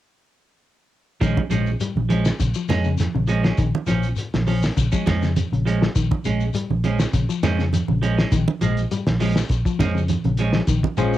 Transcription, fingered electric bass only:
1.21 A#1
1.50 A#1
1.96 A#1
2.40 A#1
2.69 F2
3.16 A#1
3.58 A#1
3.88 A#1
4.34 A#1
4.77 A#1
5.06 F2
5.52 A#1
5.96 A#1
6.25 A#1
6.70 A#1
7.14 A#1
7.43 F2
7.88 A#1
8.32 A#1
8.61 A#1
9.07 A#1
9.50 A#1
9.79 F2
10.25 A#1
10.67 A#1
10.97 A#1

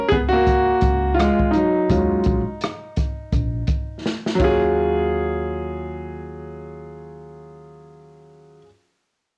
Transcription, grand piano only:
0.09 B3 G#4
0.29 A#3 F#4
1.14 F4
1.19 G#3
1.51 D#4
1.55 F#3
1.89 F#3 G#3 C#4 F4
4.35 F#3 C#4
4.41 F4 G#4

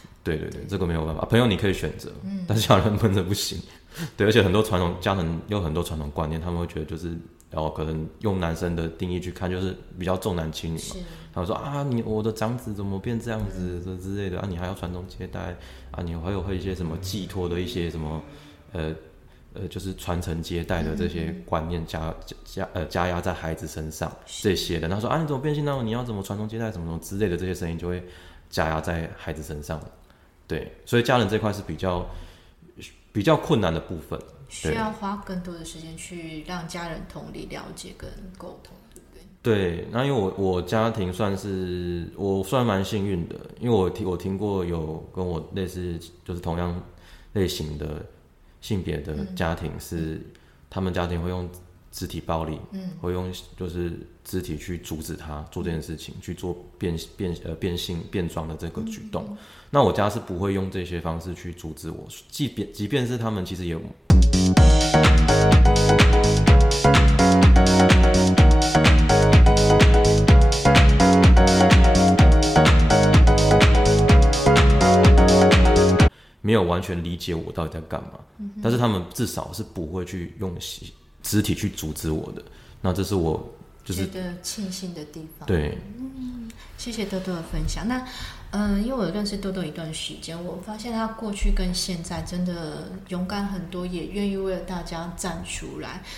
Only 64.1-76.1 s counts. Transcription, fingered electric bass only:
64.33 F#2
64.57 D#2
64.94 D#2
65.28 G#1
65.65 G#1
66.24 G#1
66.47 C#2
66.84 C#2
67.19 F#2
67.56 F#2
67.90 F#2
68.14 F#2
68.38 D#2
68.75 D#2
69.09 G#1
69.46 G#1
70.05 G#1
70.28 C#2
70.65 C#2
71.00 F#2
71.37 F#2
71.71 F#2
71.95 F#2
72.19 D#2
72.56 D#2
72.90 G#1
73.27 G#1
73.86 G#1
74.09 C#2
74.46 C#2
74.81 F#2
75.18 F#2
75.76 F#2
76.00 D#2

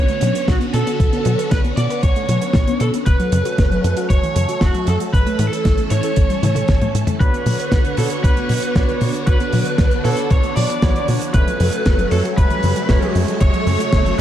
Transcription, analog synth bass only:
0.22 B2
0.48 B1
0.74 B2
1.00 B1
1.26 B2
1.51 B1
1.77 B2
2.03 B1
2.29 B2
2.55 B1
2.81 B2
3.07 F#1
3.32 F#2
3.58 F#1
3.84 F#2
4.10 F#1
4.36 F#2
4.62 F#1
4.88 F#2
5.13 A1
5.39 A2
5.65 A1
5.91 A2
6.17 A1
6.43 A2
6.69 A1
6.95 A2
7.20 B1
7.46 B2
7.72 B1
7.98 B2
8.24 B1
8.50 B2
8.76 B1
9.02 B2
9.27 B1
9.53 B2
9.79 B1
10.05 B2
10.31 B1
10.57 B2
10.82 B1
11.09 B2
11.34 F#1
11.60 F#2
11.86 F#1
12.12 F#2
12.38 F#1
12.64 F#2
12.89 F#1
13.16 F#2
13.41 F#1
13.67 F#2
13.93 F#1

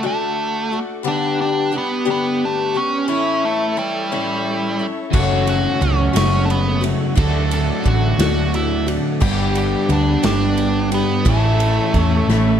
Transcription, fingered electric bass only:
5.14 F#1
5.81 C#2
6.15 F#1
7.18 D2
7.86 A1
8.18 D2
9.22 G1
9.89 D2
10.24 G1
11.26 A1
11.94 E2
12.27 A1

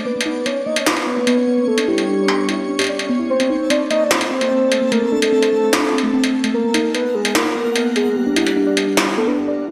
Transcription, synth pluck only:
0.05 A#3
0.15 B3
0.26 D#4
0.46 B3
0.66 A#3
0.76 B3
0.86 D#4
1.07 B3
1.17 A#3
1.27 B3
1.37 B4
1.47 B3
1.57 A#3
1.68 B3
1.78 D4
1.88 E4
2.08 D4
2.28 B3
2.39 D4
2.49 E4
2.69 D4
2.79 G4
2.89 D5
2.99 D5
3.09 B3
3.19 E4
3.30 A#3
3.40 C4
3.50 D#4
3.70 C4
3.80 C5
3.90 A#3
4.01 C4
4.11 D#4
4.31 C4
4.41 A#3
4.51 C4
4.72 C4
4.82 A#3
4.92 A3
5.02 C4
5.12 D4
5.32 C4
5.42 C5
5.53 A3
5.63 C4
5.73 D4
5.93 C4
6.03 A3
6.13 C4
6.34 C4
6.44 A3
6.54 A#3
6.64 B3
6.74 D#4
6.95 B3
7.05 B4
7.15 A#3
7.25 B3
7.35 D#4
7.55 B3
7.65 A#3
7.76 B3
7.96 B3
8.06 A#3
8.16 B3
8.26 D4
8.36 E4
8.57 D4
8.67 D5
8.77 B3
8.87 D4
8.97 E4
9.17 B3
9.28 D4
9.38 G4
9.48 D5
9.58 D5
9.68 E4

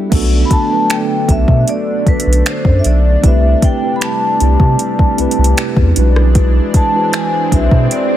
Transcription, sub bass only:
0.12 B1
1.29 B1
1.48 B2
2.07 B1
2.27 B1
2.65 F#2
2.85 B1
3.24 C2
4.41 C2
4.60 C3
5.19 C2
5.38 C2
5.77 E2
5.97 B1
7.52 B1
7.72 B2

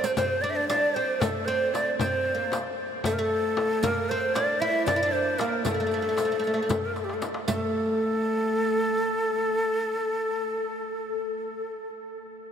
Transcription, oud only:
0.04 C4
0.18 C4
0.44 D4
0.70 D4
0.96 C4
1.21 A3
1.48 C4
2.00 C4
2.35 A#3
3.06 A3
3.19 A3
3.84 A#3
4.11 C4
4.36 D4
4.62 E4
4.88 D4
4.96 E4
5.03 D4
5.41 A#3
5.66 A3
5.74 A3
5.80 A3
5.87 A3
5.94 A3
6.02 A3
6.09 A3
6.17 A3
6.25 A3
6.32 A3
6.39 A3
6.47 A3
6.54 A3
6.62 A3
6.70 A3
7.48 A3

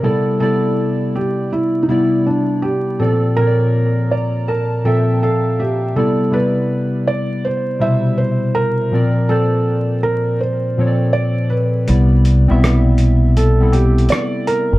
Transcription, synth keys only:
0.02 C3 G3 B3 E4 D5
0.40 C3 G3 B3 E4 D5
1.88 C3 G3 B3 E4 D5
2.99 A#2 F3 C4 A4 D5
3.38 A#2 F3 C4 A#4 C#5
3.47 D5
4.12 A#5
4.48 A5
4.84 A#2 F3 C4 A4 E5 G5
5.23 F5
5.59 E5
5.96 C3 G3 B3 E4 D5
6.31 C3 G3 B3 E4 D5
7.79 B2 C3 G3 E4 C5
8.91 A#2 F3 C4 A#4 D5
9.28 A#2 F3 C4 C5 D5
10.77 A#2 F3 C4 A4 C#5
10.87 D5
11.87 C3 G3 B3 E4 D5
12.48 G3 B3 C4 E4 E5
13.60 G3 B3 C4 E4 A4

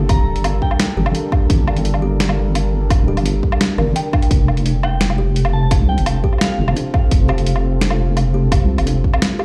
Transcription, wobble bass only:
Already playing: G1
0.18 D1
0.35 G1
0.97 G1
1.50 G1
2.99 D1
3.17 G1
3.78 G1
4.31 F1
5.80 C2
5.98 F1
6.59 F1
7.11 F1
8.61 C2
8.78 F1

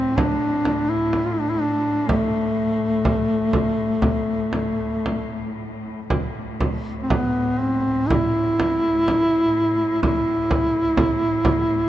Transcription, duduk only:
Already playing: C4
0.17 D4
0.89 E4
1.25 F4
1.32 E4
1.40 D4
1.50 E4
1.61 D4
2.08 A3
7.03 C4
7.12 B3
7.60 C4
8.08 E4
10.02 E4

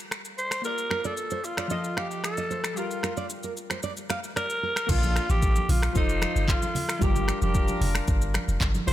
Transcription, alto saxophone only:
0.38 C5
0.65 A#4
1.05 A4
1.45 F4
1.98 G4
2.24 A4
2.78 F4
4.37 A#4
4.90 F4
5.30 G4
5.70 F4
5.97 D#4
6.49 F4
7.02 G4
7.43 G4
8.88 C5

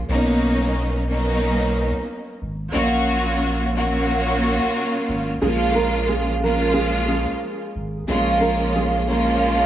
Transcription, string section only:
0.09 F#3 A#3 B3 C#4 D#4
1.09 F#3 A#3 B3 C#4 D#4
2.72 A#2 F#3 A#3 C#4 F4 F#4
3.75 A#2 F#3 A#3 C#4 F4 F#4
5.42 F3 G#3 A#3 C#4 F4
6.43 F3 G#3 A#3 C#4 F4
8.07 F3 G#3 A#3 C#4 F4
9.07 F3 G#3 A#3 C#4 F4

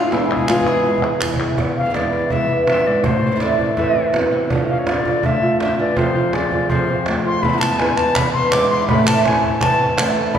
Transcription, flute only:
Already playing: F4
0.11 G#4
0.18 F4
0.26 G#4
1.77 F5
1.95 D5
2.31 E5
2.67 E5
2.87 D5
3.05 C5
3.41 D5
3.77 E5
4.70 F5
4.79 C#5
4.89 D5
5.26 E5
5.61 E5
5.79 D5
5.97 C5
6.35 D5
6.70 C5
7.26 C6
7.42 B5
7.60 A5
7.79 G#5
7.96 A5
8.15 B5
8.33 C6
8.52 D6
8.70 C6
8.88 B5
9.06 A5
9.25 G#5
9.60 A5
10.34 B5

